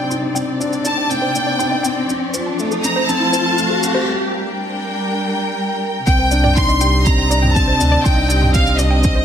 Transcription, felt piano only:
0.00 0.36 C4 medium
0.00 0.60 D4 medium
0.00 0.11 D#4 medium
0.11 0.35 D#4 medium
0.36 0.60 C4 medium
0.60 0.75 D4 medium
0.85 1.09 D#4 medium
1.11 1.34 C4 medium
1.36 1.59 D4 medium
1.60 1.84 D#4 medium
1.85 2.09 C4 medium
2.10 2.24 C4 medium
2.35 2.58 F4 medium
2.59 2.83 A3 medium
2.84 3.07 C4 medium
3.09 3.23 C4 medium
3.34 3.57 F4 medium
3.59 3.82 A3 medium
3.84 4.06 C4 medium
6.07 6.30 C4 medium
6.31 6.55 D4 loud
6.56 6.80 D#4 medium
6.81 7.05 G4 medium
7.06 7.29 C4 medium
7.30 7.54 D4 medium
7.55 7.79 C4 medium
7.80 8.04 D4 medium
8.05 8.28 D#4 medium
8.29 8.53 G4 medium
8.55 8.78 C4 medium
8.79 9.03 D4 medium
9.04 9.25 C4 medium

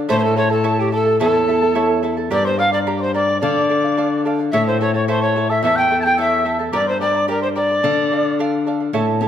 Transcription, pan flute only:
0.09 0.19 C5 loud
0.19 0.26 C5 medium
0.24 0.39 A4 medium
0.37 0.51 C#5 loud
0.52 0.81 A4 medium
0.79 0.93 G4 medium
0.94 1.19 A4 medium
1.21 2.00 A4 medium
2.33 2.47 D5 medium
2.46 2.60 C5 medium
2.59 2.73 F5 loud
2.73 2.79 D5 medium
2.98 3.14 C5 medium
2.98 3.03 D5 medium
3.14 3.40 D5 loud
3.41 4.21 D5 medium
4.52 4.65 E5 loud
4.67 4.80 C5 medium
4.81 4.94 C#5 medium
4.95 5.07 C#5 medium
5.08 5.24 C5 medium
5.22 5.52 C#5 medium
5.50 5.64 E5 medium
5.64 5.79 E5 loud
5.78 6.01 G5 loud
6.02 6.19 G5 medium
6.02 6.07 A5 medium
6.20 6.58 E5 loud
6.74 6.86 D5 medium
6.88 7.00 C5 medium
7.01 7.26 D5 medium
7.30 7.42 A#4 medium
7.43 7.49 C5 medium
7.56 8.34 D5 medium

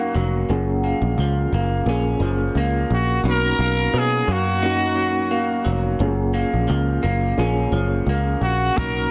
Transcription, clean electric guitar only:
0.00 0.50 B2 medium
0.00 0.15 F#3 soft
0.00 0.83 A#3 medium
0.00 0.58 D#4 medium
0.15 1.19 F#3 medium
0.50 3.26 F#2 medium
0.84 1.54 A#3 medium
1.20 2.21 F3 medium
1.54 2.57 A#3 medium
1.89 3.34 C#4 medium
2.22 2.92 F3 medium
2.57 3.59 A#3 medium
3.25 6.01 B2 medium
3.60 4.27 A#3 medium
3.95 4.95 F#3 medium
4.27 5.31 A#3 medium
4.63 6.09 D#4 medium
4.96 5.64 F#3 soft
5.31 6.33 A#3 medium
5.65 6.68 F#3 medium
6.00 8.77 F#2 medium
6.34 7.02 A#3 medium
6.68 7.72 F3 medium
7.03 8.09 A#3 medium
7.39 8.85 C#4 medium
7.73 8.42 F3 soft
8.09 9.10 A#3 medium
8.78 9.10 B2 medium

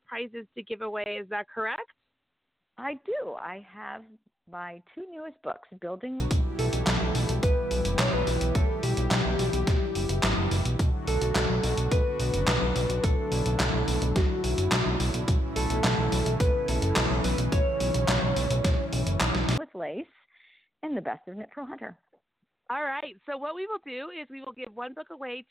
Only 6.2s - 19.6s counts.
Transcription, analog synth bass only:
6.31 6.41 B1 loud
6.59 6.69 B1 loud
6.73 6.83 B1 medium
6.87 6.98 B1 loud
7.01 7.12 B1 medium
7.15 7.26 B1 medium
7.29 7.40 B1 medium
7.43 7.54 B1 loud
7.71 7.82 B1 medium
7.85 7.96 F#1 medium
7.99 8.10 B1 loud
8.13 8.24 B1 medium
8.27 8.38 B1 loud
8.41 8.52 B1 medium
8.55 8.66 B1 loud
8.83 8.94 B1 loud
8.97 9.08 B1 medium
9.11 9.22 B1 loud
9.25 9.36 B1 medium
9.39 9.50 B1 medium
9.53 9.64 B1 medium
9.67 9.78 B1 loud
9.95 10.06 F#1 medium
10.09 10.20 F#1 medium
10.23 10.34 A1 loud
10.37 10.48 F#1 medium
10.51 10.62 F#1 loud
10.65 10.76 B1 medium
10.79 10.90 B1 loud
11.07 11.18 B1 loud
11.21 11.32 B1 medium
11.36 11.46 B1 loud
11.50 11.60 B1 medium
11.64 11.74 B1 medium
11.78 11.88 B1 medium
11.91 12.02 B1 loud
12.20 12.30 B1 medium
12.34 12.44 F#1 medium
12.47 12.58 B1 loud
12.62 12.72 B1 medium
12.76 12.86 B1 loud
12.89 13.00 B1 medium
13.04 13.14 B1 loud
13.32 13.42 B1 medium
13.46 13.56 B1 medium
13.60 13.70 B1 loud
13.74 13.84 B1 medium
13.88 13.98 B1 medium
14.02 14.12 B1 medium
14.16 14.26 B1 loud
14.44 14.54 B1 medium
14.58 14.69 F#1 medium
14.72 14.82 B1 loud
14.86 14.97 B1 medium
15.00 15.11 B1 loud
15.14 15.25 B1 medium
15.28 15.39 B1 loud
15.56 15.67 B1 loud
15.70 15.81 B1 medium
15.84 15.95 B1 loud
15.98 16.09 B1 medium
16.12 16.23 B1 medium
16.26 16.37 B1 medium
16.40 16.51 B1 loud
16.68 16.79 B1 medium
16.82 16.93 F#1 medium
16.96 17.07 B1 loud
17.10 17.21 B1 medium
17.24 17.35 B1 loud
17.38 17.49 B1 medium
17.52 17.63 B1 loud
17.80 17.91 B1 loud
17.94 18.05 B1 medium
18.08 18.19 B1 loud
18.22 18.33 B1 medium
18.36 18.47 B1 medium
18.50 18.61 B1 medium
18.64 18.75 B1 loud
18.92 19.03 B1 medium
19.06 19.17 F#1 medium
19.20 19.31 B1 loud
19.35 19.45 B1 medium
19.49 19.58 B1 loud

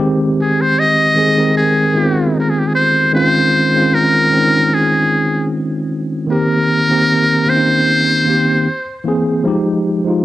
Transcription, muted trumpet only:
0.41 0.63 G#4 medium
0.61 0.81 C5 loud
0.79 1.57 D#5 loud
1.57 2.41 G#4 medium
2.40 2.51 A#4 medium
2.50 2.60 G#4 medium
2.59 2.69 G4 medium
2.67 2.74 G#4 medium
2.75 3.11 C5 loud
3.15 3.96 C5 loud
3.95 4.76 A#4 loud
4.74 5.51 G#4 medium
6.32 7.51 A#4 loud
7.50 9.06 C5 loud

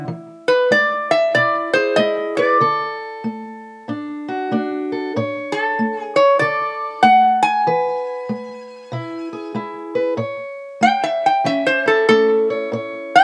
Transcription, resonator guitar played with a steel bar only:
0.48 0.71 B4 medium
0.72 1.08 D5 medium
1.11 1.32 E5 medium
1.35 1.73 D5 medium
1.73 1.97 C5 medium
1.96 2.37 D#5 medium
2.37 2.96 D5 medium
5.52 5.99 A4 medium
5.99 6.18 G#4 medium
6.16 6.39 C#5 medium
6.39 7.05 D5 medium
7.03 7.42 F#5 medium
7.43 9.52 G#5 medium
10.83 11.03 G5 loud
11.04 11.24 E5 medium
11.26 11.46 G5 medium
11.46 11.66 E5 medium
11.67 11.87 C5 medium
11.88 12.07 A4 medium
12.09 12.47 A4 medium
13.16 13.23 G5 medium

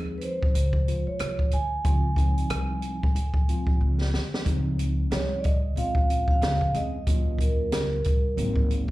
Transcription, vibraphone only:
0.00 0.20 G#4 medium
0.18 0.23 B4 medium
0.23 1.04 C5 medium
1.07 1.54 C#5 medium
1.53 3.77 G#5 loud
5.13 5.40 C#5 medium
5.40 5.45 D5 medium
5.44 5.78 D#5 medium
5.78 6.30 F5 loud
6.31 6.76 F5 loud
6.76 7.42 D#5 loud
7.41 8.67 A#4 medium

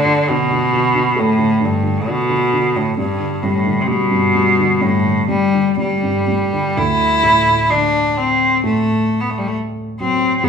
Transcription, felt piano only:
0.00 0.05 D3 medium
0.05 0.28 D3 medium
0.29 0.49 D3 medium
0.50 0.71 D3 medium
0.73 0.93 D3 soft
0.94 1.37 D3 soft
1.16 2.92 A3 medium
1.38 1.59 D3 soft
1.61 1.82 D3 soft
1.83 2.06 D3 medium
2.07 2.28 D3 medium
2.29 2.51 D3 medium
2.53 2.75 D3 soft
2.77 2.97 D3 soft
2.97 4.09 G2 medium
3.19 3.64 D3 soft
3.43 3.86 G3 soft
3.66 4.57 D3 soft
3.88 4.34 G3 soft
4.11 4.80 G2 soft
4.35 5.27 G3 soft
4.59 5.03 D3 soft
4.81 6.02 G2 medium
5.04 5.52 D3 soft
5.28 5.76 G3 soft
5.54 6.51 D3 soft
5.77 6.26 G3 soft
6.03 6.74 G2 soft
6.28 6.75 G3 soft
6.53 6.76 D3 soft
6.77 10.42 D2 medium
7.23 8.62 A2 soft
7.70 9.51 D3 soft
8.63 10.42 A2 soft
10.00 10.44 F#3 soft
10.43 10.48 E2 medium

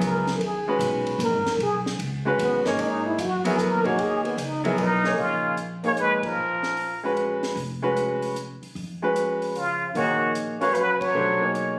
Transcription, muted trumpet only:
4.79 5.21 D#4 medium
5.19 5.58 F4 medium
5.86 5.92 C#5 loud
6.00 6.26 B4 loud
6.25 7.04 A#4 medium
9.57 9.93 F4 medium
9.96 10.32 F#4 medium
10.61 10.75 C#5 loud
10.74 11.01 B4 loud
11.00 11.78 C#5 medium

